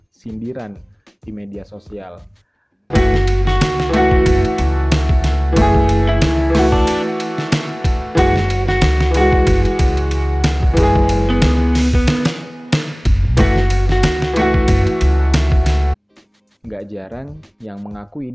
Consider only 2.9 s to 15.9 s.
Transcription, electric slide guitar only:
X:1
M:4/4
L:1/16
Q:"Swing 16ths" 1/4=92
K:F#m
V:1 name="Electric slide guitar"
F3 F3 F3 z6 z | z3 E4 D2 z6 z | F3 F3 F3 z6 z | z3 B,4 B,2 z6 z |
F3 F3 F3 z6 z |]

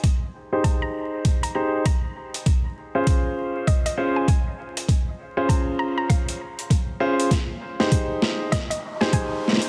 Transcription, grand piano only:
X:1
M:4/4
L:1/16
Q:"Swing 16ths" 1/4=99
K:Dblyd
V:1 name="Grand piano"
z3 [EGAc]6- [EGAc] [EGAc]2 z4 | z3 [DFAc]6- [DFAc] [DFAc]2 z4 | z3 [DFAc]6- [DFAc] z4 [DFAc]2 | z3 [EGAc]4- [EGAc] z3 [EGAc]4- [EGAc] |]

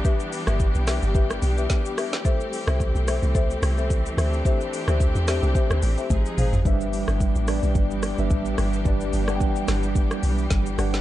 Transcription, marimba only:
X:1
M:4/4
L:1/16
Q:"Swing 16ths" 1/4=109
K:G
V:1 name="Marimba"
[GBe]3 [GBe] z2 [GBe] z [GBe] z2 [GBe] z2 [GBe] z | [Ace]3 [Ace] z2 [Ace] z [Ace] z2 [Ace] z2 [Gce] z | [Gce]3 [Gce] z2 [Gce] z [Gce] z2 [Gce] z2 [_Ac=f] z | z16 |
z16 |]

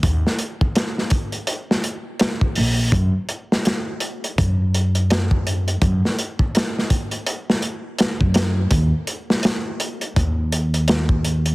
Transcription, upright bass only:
X:1
M:4/4
L:1/16
Q:"Swing 16ths" 1/4=83
K:Ebm
V:1 name="Upright bass" clef=bass
E,, z12 z B,,,2 | G,, z6 z G,,8 | G,, z12 G,,3 | E,, z6 z E,,8 |]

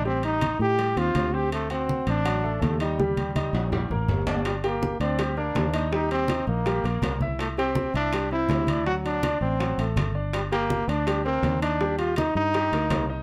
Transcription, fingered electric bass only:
X:1
M:4/4
L:1/8
Q:1/4=163
K:Gm
V:1 name="Fingered electric bass" clef=bass
A,,,3 A,,2 E,, D,,2- | D,,3 A,,,3 E,,2- | E,,3 B,,,2 A,,, G,,,2- | G,,,3 D,,3 E,,2- |
E,,3 B,,,2 B,,, C,,2- | C,,3 C,,3 D,,2- | D,,3 A,,,2 A,,, G,,,2- | G,,,3 D,,3 E,,2- |
E,,3 G,,2 D,, C,,2 |]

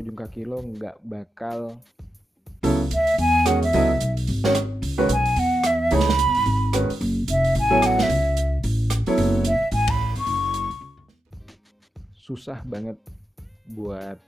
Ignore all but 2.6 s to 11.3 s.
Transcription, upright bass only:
X:1
M:4/4
L:1/8
Q:"Swing" 1/4=220
K:C#m
V:1 name="Upright bass" clef=bass
C,,2 =D,,2 E,,4 | C,,2 B,,,2 G,,,4 | C,,2 B,,,2 E,,4 | C,,2- (3C,, E,, G,, G,,,3 z |
F,,,2 ^E,,,2 A,,,4 | C,,4 A,,,3 z | F,,,3 z A,,,3 G,,, | F,,,3 C,, C,,2 E,,2 |]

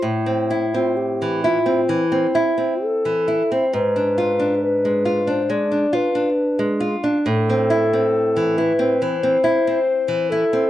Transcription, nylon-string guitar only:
X:1
M:4/4
L:1/16
Q:1/4=68
K:Am
V:1 name="Nylon-string guitar"
A,, C E C2 E, E C E, C E C2 E, E C | ^G,, D ^E D2 ^G, E D G, D E D2 G, E D | A,, C E C2 E, E C E, C E C2 E, E C |]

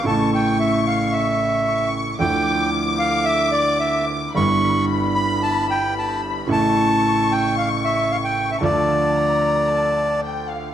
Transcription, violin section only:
X:1
M:4/4
L:1/8
Q:1/4=112
K:Dm
V:1 name="Violin section"
^c'6 c'2 | d'8 | =b8 | ^c'8 |
a2 b2 a2 g f |]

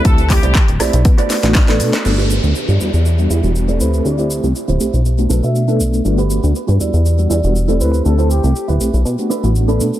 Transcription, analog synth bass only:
X:1
M:4/4
L:1/16
Q:"Swing 16ths" 1/4=120
K:G
V:1 name="Analog synth bass" clef=bass
D,,3 C,, z D,,, B,,, B,,, B,, z2 A,,,3 B,, z | G,,,3 D,, z G,, E,, E,,3 E,, E,,,3 D,,2 | D,,3 C,, z D,,, B,,, B,,,3 B,,, B,,3 B,,,2 | G,,,3 D,, z G,, E,, E,,3 E,, E,,,3 D,,2 |
D,,3 C,, z D,,, B,,, B,,, B,, z2 A,,,3 B,, z |]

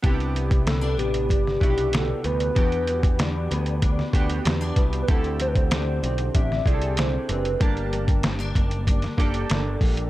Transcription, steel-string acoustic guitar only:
X:1
M:4/4
L:1/16
Q:1/4=95
K:Clyd
V:1 name="Steel-string acoustic guitar"
[C,G]2 B,2 C D B,2 D2 G2 D2 B,2 | [E,G]2 B,2 D2 B,2 D2 G2 C D B,2 | [D,G]2 C2 D2 C2 D2 G2 D2 C2 | G,2 _B,2 C D B,2 D2 A2 D2 B,2 |]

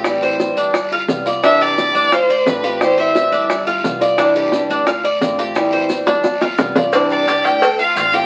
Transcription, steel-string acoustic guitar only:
X:1
M:4/4
L:1/8
Q:1/4=175
K:C
V:1 name="Steel-string acoustic guitar"
[E,G,CE]2 [E,G,CE]2 z2 [G,B,F] [B,F] | [C,E,G,DE]2 [E,G,DE]2 z2 [D,A,CF] [A,CF] | [E,G,CE]2 [E,G,CE]2 z2 [G,B,F] [B,F] | [C,E,G,DE]2 [E,G,DE]2 z2 [D,A,CF] [A,CF] |
[E,G,CE]2 [E,G,CE]2 z2 [G,B,F] [B,F] | [C,E,G,DE]2 [E,G,DE]2 z2 [D,A,CF] [A,CF] |]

